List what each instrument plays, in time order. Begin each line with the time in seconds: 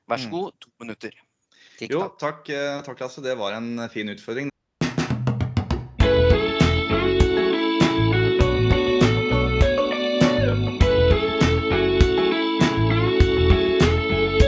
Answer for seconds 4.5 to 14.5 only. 4.81 snare
4.98 snare
5.10 high tom
5.27 high tom
5.41 mid tom
5.57 mid tom
5.71 floor tom
5.99 fingered electric bass F#1, clean electric guitar F#3 A3 E4 G#4, tonewheel organ A3 C#4 E4 A4, kick, closed hi-hat
6.04 lead electric guitar B4
6.17 fingered electric bass E1, muted clean electric guitar stroke
6.30 clean electric guitar F#3 A3 E4 G#4, lead electric guitar A4, kick
6.47 clean electric guitar A3 E4 G#4, muted fingered electric bass stroke
6.60 fingered electric bass E1, snare, closed hi-hat
6.77 muted clean electric guitar stroke
6.90 fingered electric bass F#1, clean electric guitar F#3 A3 E4 G#4
6.94 lead electric guitar F#4
7.08 muted clean electric guitar stroke
7.20 muted clean electric guitar stroke, kick, closed hi-hat
7.37 clean electric guitar F#3 A3 E4 G#4
7.50 lead electric guitar E4, muted clean electric guitar stroke
7.80 clean electric guitar F#3 A3 E4 G#4, snare, closed hi-hat
7.97 fingered electric bass A1, muted clean electric guitar stroke
8.11 lead electric guitar F#4, muted clean electric guitar stroke
8.27 muted clean electric guitar stroke
8.39 fingered electric bass B1, tonewheel organ A3 B3 D4, clean electric guitar B3 D4 A4 C#5, kick, closed hi-hat
8.43 tonewheel organ F#4
8.56 fingered electric bass A1, muted clean electric guitar stroke
8.70 clean electric guitar B3 D4 A4 C#5, lead electric guitar F#4, kick
8.87 clean electric guitar D4 A4 C#5, muted fingered electric bass stroke
9.01 fingered electric bass A1, lead electric guitar A4, snare, closed hi-hat
9.17 muted clean electric guitar stroke
9.30 fingered electric bass B1, clean electric guitar B3 D4 A4 C#5
9.47 muted clean electric guitar stroke
9.60 lead electric guitar C#5, muted clean electric guitar stroke, kick, closed hi-hat
9.78 clean electric guitar B3 D4 A4 C#5
9.91 lead electric guitar D5, muted clean electric guitar stroke
10.21 clean electric guitar B3 D4 A4 C#5, snare, closed hi-hat
10.38 fingered electric bass G#1, muted clean electric guitar stroke
10.51 muted clean electric guitar stroke
10.67 muted clean electric guitar stroke
10.79 fingered electric bass F#1, clean electric guitar F#3 A3 E4 G#4, tonewheel organ A3 C#4 E4 A4, lead electric guitar B4, kick, closed hi-hat
10.97 fingered electric bass E1, muted clean electric guitar stroke
11.10 clean electric guitar F#3 A3 E4 G#4, lead electric guitar A4, kick
11.26 clean electric guitar A3 E4 G#4, muted fingered electric bass stroke
11.41 fingered electric bass E1, snare, closed hi-hat
11.58 muted clean electric guitar stroke
11.71 fingered electric bass F#1, clean electric guitar F#3 A3 E4 G#4, lead electric guitar F#4
11.87 muted clean electric guitar stroke
12.00 muted clean electric guitar stroke, kick, closed hi-hat
12.18 clean electric guitar F#3 A3 E4 G#4
12.31 lead electric guitar E4, muted clean electric guitar stroke
12.60 clean electric guitar F#3 A3 E4 G#4, snare, closed hi-hat
12.77 fingered electric bass A1, muted clean electric guitar stroke
12.90 lead electric guitar F#4, muted clean electric guitar stroke
13.07 muted clean electric guitar stroke
13.20 fingered electric bass F#1, kick, closed hi-hat
13.37 fingered electric bass E1, muted clean electric guitar stroke
13.50 clean electric guitar F#3 A3 E4 G#4, lead electric guitar F#4, kick
13.67 clean electric guitar A3 E4 G#4, muted fingered electric bass stroke
13.80 fingered electric bass E1, lead electric guitar A4, snare, closed hi-hat
13.97 muted clean electric guitar stroke
14.10 fingered electric bass F#1, clean electric guitar F#3 A3 E4 G#4
14.27 muted clean electric guitar stroke
14.40 lead electric guitar C#5, muted clean electric guitar stroke, kick, closed hi-hat